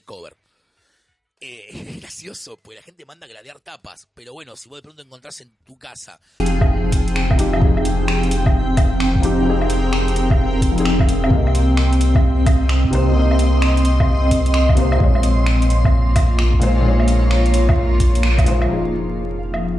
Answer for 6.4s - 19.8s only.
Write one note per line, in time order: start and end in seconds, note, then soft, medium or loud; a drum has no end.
6.40 11.29 F1 medium
6.40 7.36 F3 medium
6.40 11.30 F3 medium
6.40 15.00 C4 medium
6.40 7.38 D#4 medium
6.40 7.40 G4 medium
6.40 7.38 G#4 medium
6.40 8.46 G#4 medium
6.40 15.99 G5 medium
6.46 closed hi-hat medium
6.61 kick loud
6.61 low woodblock medium
6.92 kick medium
6.92 closed hi-hat medium
7.08 closed hi-hat soft
7.16 finger snap loud
7.30 kick loud
7.30 low woodblock medium
7.36 7.55 F3 medium
7.36 7.59 D#4 medium
7.36 7.60 G4 loud
7.36 closed hi-hat medium
7.53 9.19 F3 medium
7.53 low woodblock medium
7.61 9.21 D#4 medium
7.61 kick loud
7.65 9.23 G#4 medium
7.77 low woodblock soft
7.85 closed hi-hat medium
8.08 finger snap loud
8.23 closed hi-hat soft
8.30 11.95 A#4 medium
8.30 closed hi-hat medium
8.46 kick loud
8.46 low woodblock medium
8.77 kick loud
8.77 closed hi-hat medium
8.77 low woodblock medium
9.00 finger snap loud
9.15 kick medium
9.21 9.40 F3 medium
9.21 9.44 D#4 medium
9.21 9.45 G4 medium
9.21 closed hi-hat medium
9.42 10.70 F3 medium
9.42 10.73 D#4 medium
9.50 10.75 G#4 medium
9.62 low woodblock soft
9.70 closed hi-hat medium
9.93 finger snap loud
10.08 closed hi-hat soft
10.16 closed hi-hat medium
10.30 kick loud
10.30 low woodblock medium
10.61 kick medium
10.61 closed hi-hat medium
10.72 11.26 F3 medium
10.76 11.28 D#4 medium
10.76 closed hi-hat soft
10.80 11.30 G#4 medium
10.85 finger snap loud
10.99 kick loud
10.99 low woodblock medium
11.09 closed hi-hat medium
11.24 12.88 C3 medium
11.24 low woodblock medium
11.30 14.98 C2 medium
11.30 12.90 A#3 medium
11.30 kick loud
11.34 12.92 D#5 medium
11.47 low woodblock soft
11.55 closed hi-hat medium
11.77 16.51 D#5 loud
11.77 finger snap loud
11.90 19.78 C6 medium
11.90 closed hi-hat soft
12.01 closed hi-hat medium
12.15 kick loud
12.15 low woodblock medium
12.46 kick loud
12.46 closed hi-hat medium
12.46 low woodblock medium
12.69 finger snap loud
12.84 kick medium
12.91 13.10 C3 medium
12.91 13.13 A#3 medium
12.91 closed hi-hat medium
12.95 13.15 C5 medium
13.12 14.73 C3 medium
13.16 14.75 A#3 medium
13.20 14.77 D#5 medium
13.31 low woodblock soft
13.39 closed hi-hat medium
13.62 finger snap loud
13.77 closed hi-hat soft
13.85 closed hi-hat medium
14.00 kick loud
14.00 low woodblock medium
14.31 kick medium
14.31 closed hi-hat medium
14.46 closed hi-hat soft
14.54 finger snap loud
14.69 kick loud
14.69 low woodblock medium
14.75 14.97 C3 medium
14.75 14.98 A#3 medium
14.75 closed hi-hat medium
14.79 14.99 C5 medium
14.92 low woodblock medium
14.96 18.68 A#1 medium
14.96 16.58 A#2 medium
14.96 16.60 G#3 medium
14.96 kick loud
15.02 19.34 A#3 medium
15.02 16.62 C#5 medium
15.15 low woodblock soft
15.23 19.78 F4 medium
15.23 closed hi-hat medium
15.46 finger snap loud
15.62 closed hi-hat soft
15.70 closed hi-hat medium
15.85 kick loud
15.85 low woodblock medium
15.89 18.70 C#5 medium
16.16 kick loud
16.16 closed hi-hat medium
16.16 low woodblock medium
16.39 finger snap loud
16.54 kick medium
16.60 16.79 A#2 medium
16.60 16.83 G#3 medium
16.60 16.84 C5 loud
16.60 closed hi-hat medium
16.81 18.42 A#2 medium
16.81 18.44 G#3 medium
16.88 18.46 C#5 medium
17.00 low woodblock soft
17.08 closed hi-hat medium
17.31 finger snap loud
17.46 closed hi-hat soft
17.54 closed hi-hat medium
17.69 kick loud
17.69 low woodblock medium
18.00 kick medium
18.00 closed hi-hat medium
18.15 closed hi-hat soft
18.23 finger snap loud
18.38 kick loud
18.38 closed hi-hat soft
18.38 low woodblock medium
18.44 18.66 A#2 medium
18.44 18.67 G#3 medium
18.44 18.68 C5 medium
18.44 closed hi-hat medium
18.62 low woodblock medium
18.66 19.78 F1 medium
18.66 19.78 F3 medium
18.66 19.78 D#4 medium
18.66 19.78 F5 medium
18.73 19.78 G#4 medium
18.87 19.78 G5 medium
18.98 19.78 C4 medium
19.54 low woodblock soft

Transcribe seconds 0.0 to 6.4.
cover. Eh, es gracioso, pues la gente manda a gradear tapas. Pero bueno, si vos de pronto encontrás en tu casa